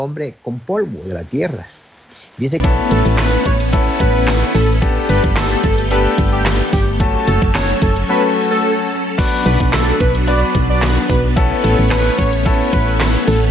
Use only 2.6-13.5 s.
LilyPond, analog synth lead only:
\new Staff \with { instrumentName = "Analog synth lead" } { \time 4/4 \key b \minor \tempo 4 = 110 r8 a'16 r16 b'8 cis''16 r8. b'8 r8 a'16 r16 | r8 b'16 r16 a'8 a'16 r16 b'16 r8 g'16 r8 g'16 r16 | r8 a'16 r16 cis''8 a'16 r16 b'16 r8 a'8 r8. | r8 b'16 r16 a'8 b'16 r16 d''16 r8 d''16 r8 b'16 r16 |
r8 a'16 r16 b'8 cis''16 r8. b'8 r8 a'16 r16 | }